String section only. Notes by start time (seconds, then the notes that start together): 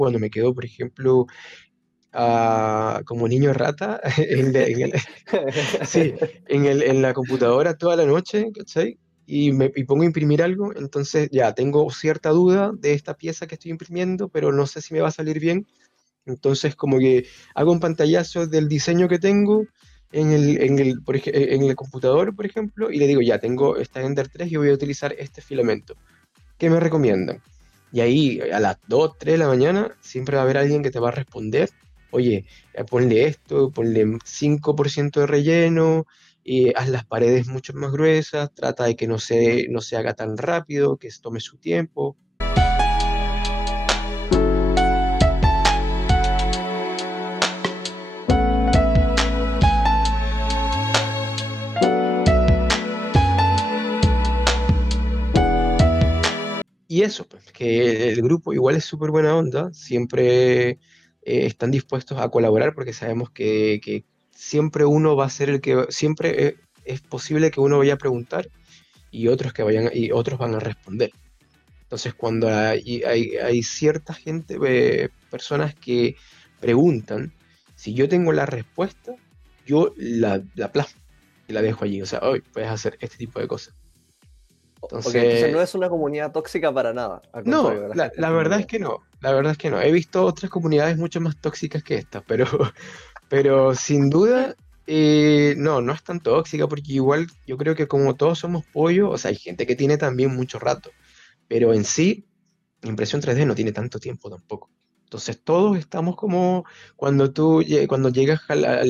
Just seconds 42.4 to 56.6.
Already playing: G#3 E4 D5
44.33 F#3 E4 A4
48.30 A3 C#4 B4
50.06 C#5
51.82 A3 D4 B4
55.35 G#3 E4 D5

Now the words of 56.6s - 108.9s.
Y eso, pues, que el grupo igual es súper buena onda, siempre eh, están dispuestos a colaborar porque sabemos que, siempre uno va a ser el que, siempre eh, es posible que uno vaya a preguntar y otros que vayan y otros van a responder. Entonces, cuando hay, hay, cierta gente, eh, personas que preguntan, si yo tengo la respuesta, yo la, la plasmo y la dejo allí. O sea, hoy puedes hacer este tipo de cosas. Entonces, no es una comunidad tóxica para nada. No, la, la verdad es que no. La verdad es que no. He visto otras comunidades mucho más tóxicas que esta, pero, pero sin duda eh, no, no es tan tóxica porque igual yo creo que como todos somos pollo, o sea, hay gente que tiene también mucho rato, pero en sí, impresión 3D no tiene tanto tiempo tampoco. Entonces todos estamos como cuando tú cuando llegas al,